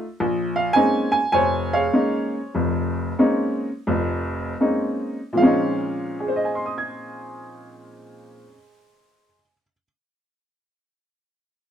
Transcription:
0.20 0.69 A#1 medium
0.56 0.73 F5 medium
0.73 1.18 G#3 medium
0.73 1.18 A#3 soft
0.73 1.17 C4 medium
0.73 1.18 C#4 soft
0.73 1.18 D#4 medium
0.73 1.10 G#5 loud
1.12 1.31 G#5 medium
1.32 1.85 F1 medium
1.32 2.50 C5 medium
1.32 1.72 C#5 medium
1.32 1.75 G#5 loud
1.73 2.94 G#4 medium
1.73 2.93 C#5 medium
1.73 2.30 F5 medium
1.93 2.37 G#3 soft
1.93 2.37 A#3 soft
1.93 2.37 C#4 soft
1.93 2.37 D#4 medium
2.55 3.10 F1 medium
2.55 3.11 F2 medium
3.19 3.67 G#3 soft
3.19 3.67 A#3 medium
3.19 3.67 C4 soft
3.19 3.67 C#4 soft
3.19 3.68 D#4 medium
3.87 4.52 F1 medium
3.87 4.52 F2 medium
4.60 5.17 G#3 soft
4.60 5.17 A#3 soft
4.60 5.17 C4 soft
4.60 5.17 C#4 soft
4.60 5.17 D#4 medium
5.33 8.42 A#2 medium
5.33 8.45 F3 medium
5.37 8.47 G#3 medium
5.37 8.50 C4 medium
5.37 8.43 F5 medium
5.43 8.53 C#4 medium
5.43 8.55 D#4 medium
6.20 9.26 G#4 soft
6.28 9.34 C5 soft
6.36 9.42 D#5 soft
6.45 9.51 G#5 soft
6.55 9.61 C6 soft
6.66 9.71 D#6 soft
6.78 9.84 G#6 soft

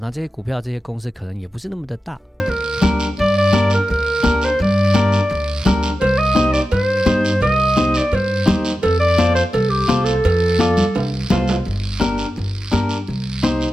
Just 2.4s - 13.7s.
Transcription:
2.40 2.51 C5 medium
2.46 2.76 D2 loud
2.46 2.84 A#4 medium
2.46 high conga soft
2.46 long guiro medium
2.82 3.11 D2 medium
2.82 3.07 D4 medium
2.82 3.07 G4 medium
2.82 3.08 A#4 medium
2.82 high conga medium
2.82 low conga medium
2.82 short guiro medium
3.00 short guiro medium
3.17 3.75 G2 loud
3.17 3.35 D5 loud
3.17 high conga soft
3.17 long guiro medium
3.38 3.70 D5 loud
3.53 3.78 D4 medium
3.53 3.78 G4 medium
3.53 3.78 A#4 medium
3.53 high conga medium
3.53 short guiro medium
3.70 3.89 A#4 medium
3.70 short guiro medium
3.88 4.18 D2 medium
3.88 4.46 A#4 medium
3.88 high conga soft
3.88 long guiro medium
4.23 4.53 D2 loud
4.23 4.48 D4 medium
4.23 4.49 G4 medium
4.23 4.49 A#4 medium
4.23 high conga medium
4.23 short guiro medium
4.41 4.61 C5 medium
4.41 short guiro medium
4.59 5.16 G2 loud
4.59 5.63 D5 medium
4.59 high conga soft
4.59 long guiro medium
4.94 5.19 D4 medium
4.94 5.19 G4 medium
4.94 5.20 A#4 medium
4.94 high conga medium
4.94 short guiro medium
5.12 short guiro medium
5.30 5.59 D2 loud
5.30 high conga soft
5.30 long guiro medium
5.66 5.95 D2 medium
5.66 5.90 D4 medium
5.66 5.91 G4 medium
5.66 5.91 A#4 medium
5.66 high conga medium
5.66 low conga medium
5.66 short guiro medium
5.83 short guiro medium
6.00 6.58 C2 medium
6.00 6.19 C5 loud
6.00 cowbell loud
6.00 high conga soft
6.00 long guiro medium
6.18 6.52 D#5 loud
6.35 6.60 D#4 medium
6.35 6.60 G4 medium
6.35 6.61 C5 medium
6.35 high conga medium
6.35 short guiro medium
6.53 6.61 D5 medium
6.53 short guiro medium
6.71 7.00 G2 medium
6.71 7.38 C5 medium
6.71 cowbell medium
6.71 high conga soft
6.71 long guiro medium
7.06 7.34 G2 loud
7.06 7.31 D#4 medium
7.06 7.31 G4 medium
7.06 7.31 C5 medium
7.06 high conga medium
7.06 short guiro medium
7.25 short guiro medium
7.41 7.98 C2 medium
7.41 7.99 D#5 loud
7.41 cowbell loud
7.41 high conga soft
7.41 long guiro medium
7.77 8.02 D#4 medium
7.77 8.02 G4 medium
7.77 8.02 C5 medium
7.77 high conga medium
7.77 short guiro medium
7.94 8.16 D5 medium
7.94 short guiro medium
8.12 8.40 G2 medium
8.12 8.49 C5 medium
8.12 cowbell medium
8.12 high conga soft
8.12 long guiro medium
8.46 8.76 D#2 loud
8.46 8.72 D#4 medium
8.46 8.72 G4 medium
8.46 8.72 C5 medium
8.46 high conga medium
8.46 low conga medium
8.46 short guiro medium
8.65 short guiro medium
8.83 9.40 F2 loud
8.83 8.99 A4 loud
8.83 cowbell medium
8.83 high conga soft
8.83 long guiro medium
9.00 9.33 D5 loud
9.18 9.43 F4 medium
9.18 9.43 A4 medium
9.18 9.43 C5 medium
9.18 high conga medium
9.18 short guiro medium
9.35 9.43 C5 loud
9.35 short guiro medium
9.53 9.82 C2 loud
9.53 9.71 A4 medium
9.53 cowbell medium
9.53 high conga soft
9.53 long guiro medium
9.69 10.05 G4 medium
9.88 10.17 C2 loud
9.88 10.14 F4 medium
9.88 10.14 A4 medium
9.88 10.14 C5 medium
9.88 high conga medium
9.88 short guiro medium
10.04 11.29 A4 medium
10.04 short guiro medium
10.24 10.81 F2 loud
10.24 cowbell loud
10.24 high conga soft
10.24 long guiro medium
10.59 10.85 F4 medium
10.59 10.85 A4 medium
10.59 10.85 D5 medium
10.59 high conga medium
10.59 short guiro medium
10.77 low conga medium
10.77 short guiro medium
10.95 11.24 C2 medium
10.95 cowbell medium
10.95 high conga soft
10.95 high timbale medium
10.95 long guiro medium
11.30 11.59 C2 medium
11.30 11.55 F4 medium
11.30 11.56 A4 medium
11.30 11.56 C5 loud
11.30 high conga medium
11.30 low conga medium
11.30 low timbale loud
11.30 short guiro medium
11.48 low timbale loud
11.48 short guiro medium
11.65 12.23 G1 medium
11.65 high conga soft
11.65 long guiro medium
12.00 12.25 D4 medium
12.00 12.25 G4 medium
12.00 12.26 A#4 medium
12.00 high conga medium
12.00 short guiro medium
12.18 short guiro medium
12.36 12.65 G1 medium
12.36 high conga soft
12.36 long guiro medium
12.72 13.01 G2 medium
12.72 12.97 D4 medium
12.72 12.97 G4 medium
12.72 12.97 A#4 medium
12.72 high conga medium
12.72 short guiro medium
12.89 short guiro medium
13.07 13.64 C2 medium
13.07 high conga soft
13.07 long guiro medium
13.43 13.68 D#4 medium
13.43 13.68 G4 medium
13.43 13.68 C5 medium
13.43 high conga medium
13.43 short guiro medium
13.61 short guiro medium

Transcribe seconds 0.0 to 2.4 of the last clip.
那这些股票、这些公司可能也不是那么的大，